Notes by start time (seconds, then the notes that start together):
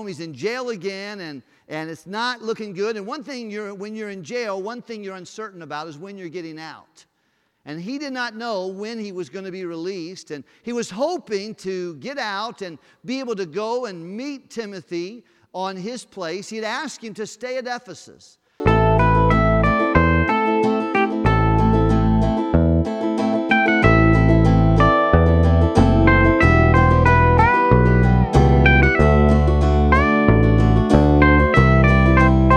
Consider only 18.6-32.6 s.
18.66 A1 A2 A3 C4 E4 A4
18.98 A3 C4 E4 A4 B4
19.15 C4 E4 A4
19.30 A2 A3 C4 E4 A4 E5
19.64 A3 C4 E4 A4 D5
19.79 C4 E4 A4
19.95 E2 C5
20.28 A3 C4 E4 A4
20.46 C4 E4 A4
20.63 A2 A3 C4 E4 A4
20.80 C4 E4 A4
20.94 A3 C4 E4 G4 A4
21.10 C4 E4 A4
21.25 A1 A2 A3 C4 E4 A4
21.58 A3 C4 E4 A4
21.73 C4 E4 A4
21.89 A2 A3 C4 E4 A4
22.21 A3 C4 E4 A4
22.37 C4 E4 A4
22.54 E2
22.85 A3 C4 E4 A4
23.01 C4 E4 A4
23.18 A2 A3 C4 E4 A4
23.33 C4 E4 A4
23.49 A3 C4 E4 A4 G5
23.66 C4 E4 A4 F#5
23.82 A1 A2 E3 C4 E4 A4 E5
24.13 E3 C4 E4 A4
24.28 C4 E4 A4
24.44 A2 E3 C4 E4 A4
24.76 E3 C4 E4 A4 D5
25.13 E2
25.26 C4 E4 A4
25.43 E3 C4 E4 A4
25.61 C4 E4 A4
25.75 F#1 A2 E3 C4 E4 A4
26.07 C5
26.25 C4 E4 A4
26.40 E1 E2 B2 E3 G3 B3 G4 E5
26.74 E3 G3 B3 G4 C5
26.90 E3 G3 B3 G4
27.06 E2 B2 E3 G3 B3 G4 B4
27.38 E3 G3 B3 G4 B4
27.54 E3 G3 B3 G4
27.71 B1
27.85 E3 G3 B3 G4
28.03 E3 G3 B3 G4
28.29 A4
28.33 C#2 E2 B2 E3 G3 B3 G4
28.66 G5
28.83 E3 G3 B3 G4 F#5
28.95 E5
28.99 D2 D3 A3 D4 F#4
29.29 D3 A3 D4 F#4
29.47 A3 D4 F#4
29.61 D3 A3 D4 F#4
29.92 D3 A3 D4 D5
29.97 F#4
30.28 A1
30.43 A3 D4 F#4
30.58 D3 A3 D4 F#4
30.76 A3 D4 F#4
30.90 D2 D3 A3 D4 F#4
31.22 C5
31.39 A3 D4 F#4
31.54 C2 C3 E3 G3 C4 E4 E5
31.84 E3 D5
31.89 G3 C4 E4
32.06 G3 C4 E4
32.17 C3 E3 G3 C4 E4 C5
32.50 E3 G3 C4 E4 C5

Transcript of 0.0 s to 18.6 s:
He's in jail again, and, and it's not looking good. And one thing you're, when you're in jail, one thing you're uncertain about is when you're getting out. And he did not know when he was going to be released. And he was hoping to get out and be able to go and meet Timothy on his place. He had asked him to stay at Ephesus